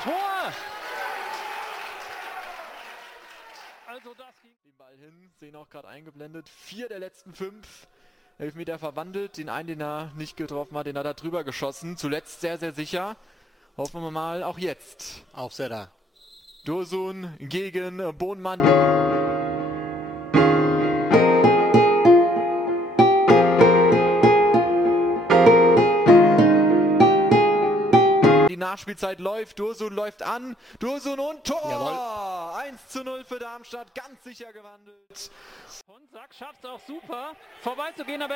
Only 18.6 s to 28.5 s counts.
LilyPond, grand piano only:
\new Staff \with { instrumentName = "Grand piano" } { \time 4/4 \key f \minor \tempo 4 = 97 <ees des' f' aes' des''>2~ <ees des' f' aes' des''>8. <ees des' f' aes' f''>4~ <ees des' f' aes' f''>16 | <f c' aes' bes' ees'' g''>2.~ <f c' aes' bes' ees'' g''>8 <f c' g' aes' bes' f''>16 r16 | <f c' aes' bes' c'' g''>2~ <f c' aes' bes' c'' g''>8. <f c' g' aes' bes' f''>8. r8 | <ees aes des' f' ees''>2.~ <ees aes des' f' ees''>8 <ees des' f' aes' f''>16 r16 | }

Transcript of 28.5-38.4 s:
die Nachspielzeit läuft, Dursun läuft an, Dursun und Tor! Jawohl. 1 zu 0 für Darmstadt, ganz sicher gewandelt. Honsack schafft es auch super, vorbeizugehen, aber